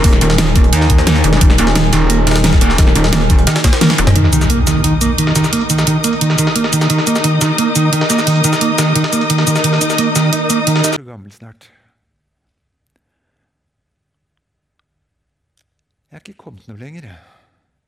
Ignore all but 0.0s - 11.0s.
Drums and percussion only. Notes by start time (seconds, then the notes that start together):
0.04 kick, closed hi-hat, open hi-hat
0.13 snare, closed hi-hat
0.21 snare, closed hi-hat
0.30 snare
0.38 snare, closed hi-hat
0.56 kick, closed hi-hat
0.64 closed hi-hat
0.73 closed hi-hat
0.81 snare
0.90 kick, closed hi-hat
0.98 snare
1.07 snare, closed hi-hat
1.16 snare
1.24 closed hi-hat
1.33 snare
1.41 kick, closed hi-hat
1.50 snare
1.58 snare, closed hi-hat
1.67 snare
1.75 snare, closed hi-hat
1.93 snare, closed hi-hat
2.10 closed hi-hat
2.27 snare, closed hi-hat
2.31 snare, closed hi-hat
2.36 snare, closed hi-hat
2.44 snare, closed hi-hat
2.53 kick, snare
2.61 snare, closed hi-hat
2.70 snare
2.78 kick, snare, closed hi-hat
2.87 snare
2.96 snare, closed hi-hat
3.04 snare
3.13 snare, closed hi-hat
3.30 kick, closed hi-hat
3.39 closed hi-hat
3.47 snare, closed hi-hat
3.56 snare, closed hi-hat
3.64 kick, snare, closed hi-hat
3.73 snare, closed hi-hat
3.81 snare, closed hi-hat, high tom
3.90 snare, closed hi-hat
3.98 closed hi-hat
4.07 snare, closed hi-hat, mid tom
4.16 closed hi-hat
4.24 snare
4.33 closed hi-hat, shaker
4.41 snare, shaker
4.50 closed hi-hat
4.67 snare, closed hi-hat, shaker
4.84 closed hi-hat
5.01 closed hi-hat, shaker
5.18 closed hi-hat
5.27 snare
5.36 snare, closed hi-hat, shaker
5.44 snare, shaker
5.53 closed hi-hat, open hi-hat
5.61 closed hi-hat
5.70 closed hi-hat, shaker
5.78 snare, shaker
5.87 closed hi-hat
6.04 closed hi-hat, shaker
6.13 closed hi-hat
6.21 closed hi-hat
6.30 snare
6.38 closed hi-hat, shaker
6.47 snare
6.56 closed hi-hat
6.64 snare
6.73 closed hi-hat, shaker
6.81 snare, shaker
6.90 closed hi-hat
6.98 snare
7.07 closed hi-hat, shaker
7.16 snare, shaker
7.24 closed hi-hat
7.41 snare, closed hi-hat, shaker
7.58 closed hi-hat
7.76 closed hi-hat, shaker
7.93 closed hi-hat
8.01 snare
8.10 snare, closed hi-hat, shaker
8.18 snare, shaker
8.27 closed hi-hat, open hi-hat
8.36 closed hi-hat
8.44 closed hi-hat, shaker
8.53 snare, shaker
8.61 closed hi-hat
8.78 snare, closed hi-hat, shaker
8.96 closed hi-hat
9.04 snare, closed hi-hat
9.13 closed hi-hat, shaker
9.21 closed hi-hat
9.30 closed hi-hat
9.38 snare
9.47 closed hi-hat, shaker
9.56 snare, shaker
9.64 closed hi-hat
9.73 snare
9.81 closed hi-hat, shaker
9.90 snare, shaker
9.98 closed hi-hat
10.16 snare, closed hi-hat, shaker
10.33 closed hi-hat
10.50 closed hi-hat, shaker
10.67 closed hi-hat
10.76 snare
10.84 snare, closed hi-hat, shaker
10.93 snare, shaker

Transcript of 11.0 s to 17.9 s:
så gammel snart. Jeg er ikke kommet noe lenger.